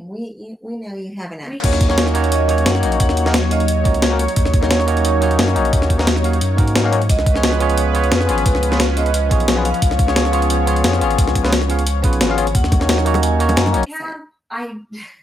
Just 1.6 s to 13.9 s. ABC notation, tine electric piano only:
X:1
M:4/4
L:1/16
Q:"Swing 16ths" 1/4=176
K:Ebm
V:1 name="Tine electric piano"
[B,DEGd]3 [B,DEGd]3 [B,DEGd]4 [B,DEGd]4 [B,DEGd]2- | [B,DEGd]3 [B,DEGB] z2 [B,DEGf] z3 [B,DEGd]3 [B,DEGB] z2 | z3 [B,DEGd]3 [B,DEGd]4 [B,DEGd]4 [B,DEGd]2- | [B,DEGd]3 [B,DEGB] z2 [B,DEGf] z3 [B,DEGB]3 [B,DEGf] [B,DEGd] z |
z3 [CDFAd]3 [CDFAd]4 [CDFAd]4 [CDFAd]2- | [CDFAd]3 [CDFAc] z2 [CDFAf] z3 [CDFAd]3 [CDFAc] z2 | z3 [CDFAd]3 [CDFAd]4 [CDFAd]4 [CDFAd]2- | [CDFAd]3 [CDFAc] z2 [CDFAf] z3 [CDFAc]3 [CDFAf] [CDFAd] z |
z3 [B,DEGd]3 [B,DEGd]4 [B,DEGd]4 [B,DEGd]2 |]